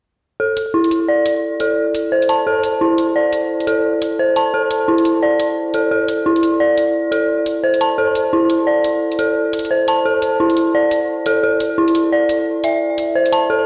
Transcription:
0.40 synth bell A4
0.57 closed hi-hat
0.74 synth bell E4
0.84 closed hi-hat
0.91 closed hi-hat
1.08 synth bell D5
1.26 closed hi-hat
1.60 synth bell A4, closed hi-hat
1.95 closed hi-hat
2.12 synth bell C5
2.22 closed hi-hat
2.29 synth bell A5, closed hi-hat
2.47 synth bell A4
2.63 closed hi-hat
2.81 synth bell E4
2.98 closed hi-hat
3.16 synth bell D5
3.33 closed hi-hat
3.60 closed hi-hat
3.67 synth bell A4, closed hi-hat
4.02 closed hi-hat
4.19 synth bell C5
4.36 synth bell A5, closed hi-hat
4.54 synth bell A4
4.71 closed hi-hat
4.88 synth bell E4
4.98 closed hi-hat
5.05 closed hi-hat
5.23 synth bell D5
5.40 closed hi-hat
5.74 synth bell A4, closed hi-hat
5.91 synth bell A4
6.08 closed hi-hat
6.26 synth bell E4
6.36 closed hi-hat
6.43 closed hi-hat
6.60 synth bell D5
6.78 closed hi-hat
7.12 synth bell A4, closed hi-hat
7.46 closed hi-hat
7.64 synth bell C5
7.74 closed hi-hat
7.81 synth bell A5, closed hi-hat
7.98 synth bell A4
8.15 closed hi-hat
8.33 synth bell E4
8.50 closed hi-hat
8.67 synth bell D5
8.84 closed hi-hat
9.12 closed hi-hat
9.19 synth bell A4, closed hi-hat
9.53 closed hi-hat
9.59 closed hi-hat
9.65 closed hi-hat
9.71 synth bell C5
9.88 synth bell A5, closed hi-hat
10.05 synth bell A4
10.22 closed hi-hat
10.40 synth bell E4
10.50 closed hi-hat
10.57 closed hi-hat
10.75 synth bell D5
10.91 closed hi-hat
11.26 synth bell A4, closed hi-hat
11.43 synth bell A4
11.60 closed hi-hat
11.78 synth bell E4
11.88 closed hi-hat
11.95 closed hi-hat
12.12 synth bell D5
12.29 closed hi-hat
12.64 synth bell E5, closed hi-hat
12.98 closed hi-hat
13.15 synth bell C5
13.26 closed hi-hat
13.32 synth bell A5, closed hi-hat
13.50 synth bell A4

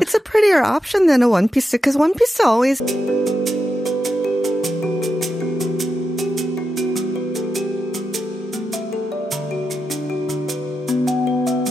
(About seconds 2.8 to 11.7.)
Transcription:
Already playing: kalimba A4 B4 C5
2.88 kalimba G4, maracas
3.07 kalimba D4 G4 B4
3.27 kalimba G3 A4, maracas
3.47 kalimba D4, maracas
3.86 kalimba B4, maracas
4.05 kalimba D4 B4, maracas
4.24 kalimba G4
4.44 kalimba D4 A4, maracas
4.64 kalimba E3, maracas
4.83 kalimba E3 F#4 G4
5.02 kalimba F#4 A4, maracas
5.21 kalimba E4, maracas
5.40 kalimba B3 E4 G4
5.60 kalimba E3 F#4, maracas
5.80 kalimba B3, maracas
6.18 kalimba G4, maracas
6.38 kalimba B3 G4, maracas
6.57 kalimba E4
6.77 kalimba B3 F#4, maracas
6.96 kalimba G3, maracas
7.16 kalimba B4
7.35 kalimba A4, maracas
7.55 kalimba G4, maracas
7.94 kalimba G3, maracas
8.14 kalimba A4, maracas
8.53 kalimba A3, maracas
8.73 kalimba E5, maracas
8.93 kalimba A4
9.12 kalimba D5
9.31 kalimba D3, maracas
9.51 kalimba F#4
9.70 kalimba E4, maracas
9.90 kalimba D4, maracas
10.10 kalimba F#4
10.29 kalimba D3, maracas
10.48 kalimba B4, maracas
10.88 kalimba B3, maracas
11.07 kalimba F#5, maracas
11.27 kalimba B4
11.47 kalimba E5, maracas
11.66 kalimba G3, maracas

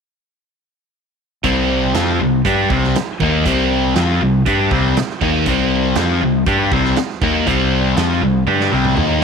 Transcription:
1.43 fingered electric bass C2, distorted electric guitar C3 G3 C4, kick, closed hi-hat
1.94 fingered electric bass F2, distorted electric guitar F3 C4 F4, snare, closed hi-hat
2.19 fingered electric bass C2, distorted electric guitar C3 G3
2.45 fingered electric bass G2, distorted electric guitar G3 D4 G4, kick, closed hi-hat
2.70 fingered electric bass C2, distorted electric guitar C3 G3 C4, kick
2.84 snare
2.95 snare, closed hi-hat
3.19 fingered electric bass D#2, distorted electric guitar D#3 A#3 D#4, kick
3.45 fingered electric bass C2, distorted electric guitar C3 G3 C4, kick, closed hi-hat
3.95 fingered electric bass F2, distorted electric guitar F3 C4 F4, snare, closed hi-hat
4.21 fingered electric bass C2, distorted electric guitar C3 G3
4.46 fingered electric bass G2, distorted electric guitar G3 D4 G4, kick, closed hi-hat
4.71 fingered electric bass C2, distorted electric guitar C3 G3 C4, kick
4.97 snare, closed hi-hat
5.10 snare
5.21 fingered electric bass D#2, distorted electric guitar D#3 A#3 D#4, kick
5.46 fingered electric bass C2, distorted electric guitar C3 G3, kick, closed hi-hat
5.50 distorted electric guitar C4
5.95 fingered electric bass F2, distorted electric guitar F3 C4 F4, snare, closed hi-hat
6.22 fingered electric bass C2, distorted electric guitar C3 G3
6.46 fingered electric bass G2, distorted electric guitar G3 D4 G4, kick, closed hi-hat
6.71 fingered electric bass C2, distorted electric guitar C3 G3 C4, kick
6.85 snare
6.96 snare, closed hi-hat
7.10 snare
7.21 fingered electric bass D#2, distorted electric guitar D#3 A#3 D#4, kick
7.46 fingered electric bass C2, distorted electric guitar C3 G3 C4, kick, closed hi-hat
7.96 fingered electric bass F2, distorted electric guitar F3 C4 F4, snare, closed hi-hat
8.21 fingered electric bass C2, distorted electric guitar C3 G3
8.46 fingered electric bass G2, distorted electric guitar G3 D4 G4, high tom
8.60 snare
8.71 fingered electric bass C2, distorted electric guitar C3 G3 C4
8.84 mid tom
8.97 fingered electric bass D#2, distorted electric guitar D#3 A#3 D#4, mid tom

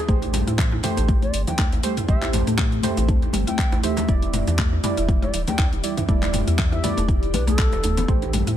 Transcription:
Already playing: bansuri G#4
0.08 sub bass A1, ambient pad A3 C4 G4, synth stab A3 G4 C5, synth pluck A3, kick, high conga, shaker
0.22 closed hi-hat, muted conga, djembe tone
0.33 synth pluck G3, mid tom, open hi-hat, djembe slap, high conga, shaker
0.47 sub bass A2, synth pluck E4, closed hi-hat, djembe tone, shaker
0.58 synth pluck E3, kick, clap, shaker
0.72 synth pluck E4, djembe tone
0.83 synth pluck E3, synth stab A3 G4 C5, mid tom, open hi-hat, djembe slap, high conga, shaker
0.97 sub bass A1, synth pluck A3, closed hi-hat, muted conga, djembe tone, shaker
1.09 kick, high conga, low conga, shaker
1.22 bansuri D5, closed hi-hat, djembe tone, high conga
1.33 sub bass G1, open hi-hat, muted conga, shaker
1.47 synth pluck E3, bansuri G5, closed hi-hat, djembe tone, low conga, shaker
1.59 synth pluck A3, kick, clap, djembe bass, shaker
1.72 sub bass A1, closed hi-hat, muted conga, djembe tone
1.83 synth pluck G3, synth stab A3 G4 C5, open hi-hat, shaker
1.97 synth pluck E4, closed hi-hat, mid tom, djembe tone, shaker
2.08 sub bass A1, synth pluck E3, synth stab A3 G4 C5, bansuri E5, kick, high conga, shaker
2.22 synth pluck E4, clap, closed hi-hat, muted conga, djembe tone
2.33 synth pluck E3, mid tom, open hi-hat, djembe slap, high conga, shaker
2.47 sub bass A2, synth pluck A3, closed hi-hat, djembe tone, shaker
2.58 kick, clap, shaker
2.72 closed hi-hat, djembe tone
2.83 synth stab A3 G4 C5, mid tom, open hi-hat, djembe slap, high conga, shaker
2.97 sub bass A1, synth pluck E3, closed hi-hat, muted conga, djembe tone, shaker
3.08 synth pluck A3, kick, djembe bass, shaker
3.22 closed hi-hat, djembe tone
3.33 sub bass G1, synth pluck G3, open hi-hat, muted conga, high conga, low conga, shaker
3.47 synth pluck E4, bansuri G5, closed hi-hat, djembe tone, high conga, shaker
3.58 synth pluck E3, kick, clap, shaker
3.72 sub bass A1, synth pluck E4, closed hi-hat, muted conga, djembe slap, djembe tone
3.83 synth pluck E3, synth stab A3 G4 C5, bansuri E5, open hi-hat, djembe bass, shaker
3.97 synth pluck A3, closed hi-hat, djembe slap, djembe tone, low conga, shaker
4.08 sub bass E1, ambient pad E3 B3 E4, synth stab G3 E4 D5, kick, high conga, shaker
4.22 closed hi-hat, muted conga, djembe tone
4.33 mid tom, open hi-hat, djembe slap, high conga, shaker
4.47 sub bass E2, synth pluck E3, closed hi-hat, djembe tone, shaker
4.59 synth pluck A3, kick, clap, muted conga, shaker
4.73 djembe tone
4.84 synth pluck G3, synth stab G3 E4 D5, mid tom, open hi-hat, djembe slap, high conga, shaker
4.97 sub bass E1, synth pluck E4, closed hi-hat, muted conga, djembe tone, shaker
5.08 synth pluck E3, kick, high conga, low conga, shaker
5.22 synth pluck E4, bansuri D5, closed hi-hat, high conga, djembe tone
5.34 sub bass D1, synth pluck E3, open hi-hat, muted conga, shaker
5.47 synth pluck A3, bansuri G5, closed hi-hat, djembe tone, low conga, shaker
5.59 kick, clap, djembe bass, shaker
5.72 sub bass E1, closed hi-hat, muted conga, djembe tone
5.84 synth stab G3 E4 D5, open hi-hat, shaker
5.97 synth pluck E3, closed hi-hat, mid tom, djembe tone, shaker
6.08 sub bass E1, synth stab G3 E4 D5, synth pluck A3, ambient pad D4, kick, high conga, shaker
6.22 clap, closed hi-hat, muted conga, djembe tone, low conga
6.33 synth pluck G3, mid tom, open hi-hat, djembe slap, high conga, shaker
6.47 sub bass E2, synth pluck E4, closed hi-hat, djembe tone, shaker
6.58 synth pluck E3, kick, clap, shaker
6.72 synth pluck E4, bansuri E5, closed hi-hat, djembe tone
6.83 synth pluck E3, synth stab G3 E4 D5, mid tom, open hi-hat, djembe slap, high conga, shaker
6.97 sub bass E1, synth pluck A3, closed hi-hat, muted conga, djembe tone, shaker
7.08 kick, djembe bass, shaker
7.23 closed hi-hat, djembe tone
7.33 sub bass B1, bansuri B4, open hi-hat, muted conga, high conga, low conga, shaker
7.47 synth pluck A3, bansuri A4, closed hi-hat, djembe tone, high conga, shaker
7.58 synth pluck A4, kick, clap, shaker
7.72 sub bass E1, closed hi-hat, muted conga, djembe slap, djembe tone
7.84 synth pluck A3, open hi-hat, djembe bass, shaker
7.97 synth pluck B3, closed hi-hat, djembe slap, djembe tone, low conga, shaker
8.08 sub bass A1, synth pluck A3, synth stab A3 G4 C5, kick, high conga, shaker
8.22 closed hi-hat, muted conga, djembe tone
8.33 synth pluck G3, mid tom, open hi-hat, djembe slap, high conga, shaker
8.47 sub bass A2, synth pluck E4, closed hi-hat, djembe tone, shaker

